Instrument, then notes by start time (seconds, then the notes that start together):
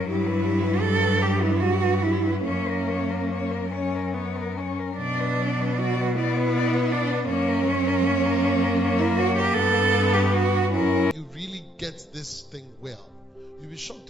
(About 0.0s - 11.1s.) cello
Already playing: F#3
0.08 G2 E4 G4
0.27 B4
0.45 G4
0.63 B4
0.81 G4 A4
1.03 B4
1.22 G4
1.42 E4 B4
1.60 F#4 G4
1.82 B4
2.02 E4 G4
2.26 B4
2.43 F#2 A#3 C#4 C#5
2.68 A#4
2.90 C#5
3.10 A#4
3.31 C#5
3.51 A#4
3.71 C#4 C#5
3.95 A#4
4.14 B3 C#5
4.36 A#4
4.57 C#4 C#5
4.79 A#4
4.95 B2 F#3 D4
5.01 D5
5.20 B4
5.42 D5
5.61 B4
5.79 F#4 D5
6.01 B4
6.16 B3 E4 D5
6.37 B4
6.55 D5
6.74 B4
6.92 D4 D5
7.10 B4
7.26 F#2 A#3 C#4 C#5
7.49 A#4
7.65 F#3 C#5
7.87 A#4
8.03 A#3 C#5
8.25 A#4
8.45 C#5
8.63 A#4
8.84 C#5
8.99 E4 A#4
9.17 F#4 C#5
9.37 G4 A#4
9.54 G2 B3 A4
9.59 B4
10.14 G4
10.32 F#4
10.73 F#2 C#4 E4 A#4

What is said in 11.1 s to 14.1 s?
you really get this thing well, you'll be shocked